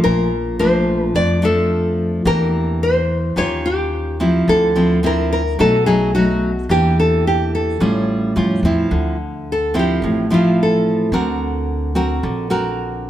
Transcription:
0.00 1.11 A#1 medium
0.00 0.27 F3 medium
0.00 0.27 A3 medium
0.00 0.27 D4 medium
0.00 0.55 A#4 medium
0.04 1.12 A#2 medium
0.59 1.38 F3 medium
0.59 1.38 A3 medium
0.59 1.39 D4 medium
0.59 1.04 C5 medium
1.04 1.15 A#4 medium
1.15 2.22 F2 medium
1.15 2.23 F2 medium
1.15 1.44 D5 medium
1.42 2.21 F3 medium
1.42 2.22 A3 medium
1.42 2.22 D4 medium
1.42 2.29 A4 medium
2.25 3.33 E2 loud
2.25 3.34 E3 medium
2.25 3.00 A#3 medium
2.25 3.00 D4 medium
2.25 3.01 G4 medium
2.25 2.83 A#4 medium
2.83 3.38 C5 medium
3.36 4.44 D#2 medium
3.36 4.45 D#3 medium
3.36 4.15 C#4 medium
3.36 4.16 F4 medium
3.36 4.16 G4 medium
3.36 3.66 C#5 medium
3.66 4.28 G4 medium
4.20 4.74 F3 medium
4.20 4.75 C4 medium
4.20 4.75 E4 medium
4.28 4.51 F4 medium
4.48 5.55 D2 loud
4.48 5.56 D3 medium
4.48 5.06 A4 medium
4.76 4.99 F3 medium
4.76 4.99 C4 medium
4.76 4.99 E4 medium
5.03 5.40 F3 medium
5.03 5.41 C4 medium
5.03 5.41 E4 medium
5.03 5.31 A#4 medium
5.33 5.58 A#4 medium
5.59 6.66 B1 medium
5.59 6.67 B2 medium
5.59 5.75 F#3 medium
5.59 5.75 A3 medium
5.59 5.75 D#4 medium
5.59 5.86 A4 medium
5.86 6.10 F#3 medium
5.86 6.10 A3 medium
5.86 6.10 D#4 medium
5.86 6.12 G#4 medium
6.15 6.50 F#3 medium
6.15 6.51 A3 medium
6.15 6.50 D#4 medium
6.15 6.66 F#4 medium
6.69 7.76 E2 loud
6.69 7.78 E3 medium
6.69 7.76 A#3 medium
6.69 7.76 D4 medium
6.69 6.99 G4 medium
6.69 7.77 G4 medium
7.00 7.27 A4 medium
7.27 7.54 G4 medium
7.55 8.33 A4 medium
7.80 8.32 A1 medium
7.80 8.89 A2 medium
7.80 8.31 G3 medium
7.80 8.32 C#4 medium
7.80 8.32 F4 medium
8.36 8.61 F2 medium
8.36 8.59 G3 soft
8.36 8.59 C#4 medium
8.36 8.60 F4 medium
8.63 8.88 E2 medium
8.63 9.15 F3 medium
8.63 9.15 C4 medium
8.63 9.16 E4 medium
8.91 9.98 D2 medium
8.91 9.99 D3 medium
9.52 9.76 A4 medium
9.74 10.25 F3 medium
9.74 10.25 C4 medium
9.74 10.26 E4 medium
9.79 10.28 G4 medium
10.02 11.09 A1 medium
10.02 11.11 A2 medium
10.30 11.09 F3 medium
10.30 11.09 C4 medium
10.30 11.09 E4 medium
10.30 10.59 F4 medium
10.63 11.12 A4 medium
11.12 12.19 D2 medium
11.12 12.21 D3 medium
11.12 11.92 C4 medium
11.12 11.92 F#4 medium
11.12 11.92 A#4 medium
11.95 12.46 C4 medium
11.95 12.47 F#4 medium
11.95 12.47 A#4 medium
12.23 13.09 A#1 medium
12.23 13.09 D3 medium
12.50 13.09 C4 medium
12.50 13.09 F#4 medium
12.50 13.09 A#4 medium

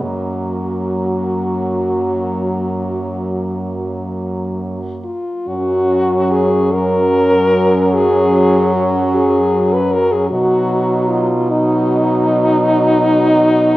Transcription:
0.02 5.14 F#2 medium
0.02 5.13 F#3 medium
0.02 5.13 A#3 soft
0.02 4.09 F#4 medium
5.04 5.49 F4 medium
5.48 10.28 F#2 medium
5.48 6.69 F#3 medium
5.48 6.69 C#4 medium
5.48 6.33 F#4 loud
6.31 6.75 G#4 medium
6.74 10.28 F#3 medium
6.74 10.28 C#4 medium
6.74 7.96 A#4 loud
7.94 8.74 G#4 medium
8.75 9.17 F#4 medium
9.15 9.75 G#4 loud
9.73 9.94 B4 medium
9.93 10.13 A#4 loud
10.12 10.29 G#4 medium
10.29 13.77 B2 medium
10.29 11.33 F#3 medium
10.29 11.49 D#4 medium
10.29 11.11 F#4 medium
11.10 11.52 F4 medium
11.50 13.77 F#3 medium
11.50 13.77 D#4 loud
11.50 13.77 D#4 medium

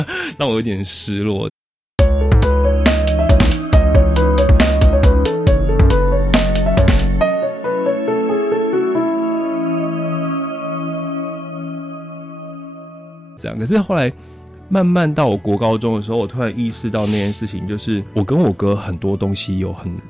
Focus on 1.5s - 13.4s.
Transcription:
1.99 2.30 C#2 loud
1.99 5.43 E3 medium
1.99 8.91 C#4 medium
1.99 5.43 D#4 medium
1.99 2.20 C#5 loud
1.99 kick loud
1.99 closed hi-hat medium
2.21 2.41 A4 medium
2.32 2.42 G#2 loud
2.32 kick loud
2.42 3.26 C#2 loud
2.42 2.63 B4 medium
2.42 closed hi-hat medium
2.64 2.85 C#5 medium
2.86 3.17 D#5 medium
2.86 snare loud
2.86 closed hi-hat medium
3.07 closed hi-hat medium
3.19 3.29 E5 medium
3.29 3.50 C#2 loud
3.29 3.50 C#5 medium
3.29 kick loud
3.29 closed hi-hat medium
3.40 kick loud
3.40 snare loud
3.51 closed hi-hat medium
3.73 3.94 C#2 loud
3.73 3.94 D#5 medium
3.73 kick loud
3.73 closed hi-hat medium
3.95 4.47 C#2 loud
3.95 4.15 C#5 medium
3.95 kick loud
4.16 4.37 B4 medium
4.16 closed hi-hat medium
4.38 4.59 C#5 medium
4.38 closed hi-hat medium
4.49 4.80 C#2 loud
4.49 kick medium
4.60 4.91 D#5 medium
4.60 snare loud
4.60 closed hi-hat medium
4.81 5.02 C#2 loud
4.81 kick loud
4.81 closed hi-hat medium
4.93 5.03 C#5 medium
5.03 5.24 C#2 loud
5.03 5.24 B4 medium
5.03 kick loud
5.03 closed hi-hat medium
5.25 5.46 A4 medium
5.25 closed hi-hat medium
5.47 5.78 F#1 loud
5.47 7.19 F#3 medium
5.47 7.19 A4 medium
5.47 5.68 C#5 loud
5.47 kick loud
5.47 closed hi-hat medium
5.69 5.89 A4 medium
5.79 5.90 F#2 loud
5.79 kick loud
5.90 6.74 F#1 loud
5.90 6.11 B4 medium
5.90 closed hi-hat medium
6.12 6.33 C#5 medium
6.34 6.64 D#5 medium
6.34 snare loud
6.34 closed hi-hat medium
6.55 closed hi-hat medium
6.66 6.77 E5 medium
6.77 6.88 F#2 loud
6.77 6.98 C#5 medium
6.77 kick loud
6.77 closed hi-hat medium
6.88 7.19 F#1 loud
6.88 kick medium
6.88 snare loud
6.99 closed hi-hat medium
7.21 8.93 A3 medium
7.21 8.93 E4 medium
7.21 7.41 D#5 loud
7.42 7.63 C#5 medium
7.64 7.85 B4 medium
7.86 8.07 C#5 medium
8.08 8.28 A4 loud
8.29 8.50 G#4 medium
8.52 8.72 A4 medium
8.73 8.94 F#4 medium
8.95 12.49 E3 medium
8.95 12.49 C#4 medium
8.95 10.21 E4 medium
8.95 12.49 D#5 medium

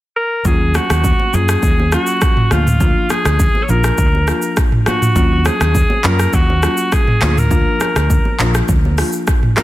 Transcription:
0.17 0.48 A#4 loud
0.45 0.77 D#2 loud
0.45 0.99 F#3 medium
0.45 0.99 A#3 medium
0.45 1.00 C#4 medium
0.45 1.00 F4 loud
0.45 0.77 G#4 loud
0.45 kick loud
0.45 low conga medium
0.45 shaker medium
0.74 1.36 F#4 loud
0.74 cross-stick medium
0.74 high conga medium
0.74 shaker medium
0.90 1.11 D#2 loud
0.90 cross-stick loud
0.90 high conga medium
0.90 shaker medium
1.04 kick loud
1.04 low conga medium
1.04 shaker medium
1.19 high conga medium
1.33 1.54 F#2 loud
1.33 1.52 F#3 medium
1.33 1.52 A#3 medium
1.33 1.52 C#4 medium
1.33 1.52 F4 medium
1.33 1.93 G#4 loud
1.33 low conga medium
1.33 shaker medium
1.49 cross-stick loud
1.49 shaker medium
1.63 1.95 D#2 loud
1.63 kick loud
1.63 shaker medium
1.80 high conga medium
1.92 2.10 F#3 medium
1.92 2.11 A#3 medium
1.92 2.11 C#4 medium
1.92 2.11 F4 medium
1.92 2.54 F#4 loud
1.92 cross-stick medium
1.92 shaker medium
2.07 shaker medium
2.21 kick loud
2.21 cross-stick medium
2.21 shaker medium
2.37 mid tom medium
2.51 2.93 D2 medium
2.51 2.69 F3 medium
2.51 2.69 A#3 medium
2.51 2.69 D4 medium
2.51 2.70 F4 medium
2.51 3.12 F4 medium
2.51 cross-stick medium
2.51 high conga medium
2.51 shaker medium
2.67 mid tom medium
2.67 shaker medium
2.80 3.35 F3 medium
2.80 3.35 A#3 medium
2.80 3.35 D4 medium
2.80 3.35 F4 loud
2.80 kick loud
2.80 low conga medium
2.80 shaker medium
3.10 3.65 G#4 loud
3.10 cross-stick medium
3.10 high conga medium
3.10 shaker medium
3.25 3.46 D2 loud
3.25 cross-stick loud
3.25 high conga medium
3.25 shaker medium
3.40 kick loud
3.40 low conga medium
3.40 shaker medium
3.55 high conga medium
3.63 3.72 C#5 medium
3.69 3.90 A#1 loud
3.69 3.87 F3 medium
3.69 3.87 A#3 medium
3.69 3.87 D4 medium
3.69 3.87 F4 medium
3.69 4.60 A#4 medium
3.69 low conga medium
3.69 shaker medium
3.84 cross-stick medium
3.84 shaker medium
3.98 4.30 D2 loud
3.98 kick loud
3.98 shaker medium
4.15 high conga medium
4.27 4.46 F3 medium
4.27 4.46 A#3 medium
4.27 4.46 D4 medium
4.27 4.46 F4 medium
4.27 cross-stick medium
4.27 shaker medium
4.42 shaker medium
4.57 kick loud
4.57 cross-stick loud
4.57 shaker medium
4.72 mid tom medium
4.86 5.04 F3 medium
4.86 5.05 A#3 medium
4.86 5.05 D4 medium
4.86 5.05 F4 medium
4.86 5.48 F#4 medium
4.86 cross-stick loud
4.86 high conga medium
4.86 shaker medium
5.02 mid tom loud
5.02 shaker medium
5.16 5.48 D#2 loud
5.16 5.70 F#3 loud
5.16 5.70 A#3 medium
5.16 5.70 C#4 medium
5.16 5.70 F4 loud
5.16 kick loud
5.16 low conga medium
5.16 shaker medium
5.45 6.07 G#4 loud
5.45 cross-stick medium
5.45 high conga medium
5.45 shaker medium
5.61 5.81 D#2 loud
5.61 cross-stick loud
5.61 high conga medium
5.61 shaker medium
5.75 kick medium
5.75 low conga medium
5.75 shaker medium
5.90 high conga medium
6.04 6.25 F#2 loud
6.04 6.22 F#3 medium
6.04 6.22 A#3 medium
6.04 6.22 C#4 medium
6.04 6.22 F4 medium
6.04 6.36 A#4 loud
6.04 clap medium
6.04 low conga medium
6.04 shaker medium
6.19 cross-stick medium
6.19 shaker medium
6.33 6.65 D#2 loud
6.33 6.95 F#4 loud
6.33 kick loud
6.33 shaker medium
6.50 high conga medium
6.63 6.81 F#3 medium
6.63 6.81 A#3 medium
6.63 6.81 C#4 medium
6.63 6.81 F4 medium
6.63 cross-stick medium
6.63 shaker medium
6.77 shaker medium
6.92 7.40 G#4 loud
6.92 kick loud
6.92 cross-stick loud
6.92 shaker medium
7.08 mid tom loud
7.21 7.63 D2 loud
7.21 7.40 F3 medium
7.21 7.40 A#3 medium
7.21 7.40 D4 medium
7.21 7.40 F4 medium
7.21 cross-stick loud
7.21 clap medium
7.21 high conga medium
7.21 shaker medium
7.37 8.55 A#4 loud
7.37 mid tom loud
7.37 shaker medium
7.51 8.05 F3 medium
7.51 8.05 A#3 medium
7.51 8.05 D4 medium
7.51 8.06 F4 loud
7.51 kick loud
7.51 low conga medium
7.51 shaker medium
7.80 cross-stick medium
7.80 high conga medium
7.80 shaker medium
7.96 8.17 D2 loud
7.96 cross-stick loud
7.96 high conga medium
7.96 shaker medium
8.10 kick loud
8.10 low conga medium
8.10 shaker medium
8.25 high conga medium
8.39 8.60 A#1 medium
8.39 8.57 F3 medium
8.39 8.58 A#3 medium
8.39 8.58 D4 medium
8.39 8.58 F4 medium
8.39 clap loud
8.39 low conga medium
8.39 shaker medium
8.55 cross-stick medium
8.55 shaker medium
8.69 9.00 D2 loud
8.69 kick loud
8.69 low conga medium
8.69 shaker medium
8.85 high conga medium
8.98 9.16 F3 medium
8.98 9.16 A#3 medium
8.98 9.16 D4 medium
8.98 9.17 F4 medium
8.98 cross-stick medium
8.98 open hi-hat medium
8.98 shaker medium
9.12 shaker medium
9.27 kick loud
9.27 cross-stick medium
9.27 shaker medium
9.43 mid tom loud
9.57 9.63 F3 medium
9.57 9.63 A#3 medium
9.57 9.63 D4 medium
9.57 9.63 F4 medium
9.57 9.63 A#4 loud
9.57 cross-stick loud
9.57 clap medium
9.57 high conga medium
9.57 shaker medium

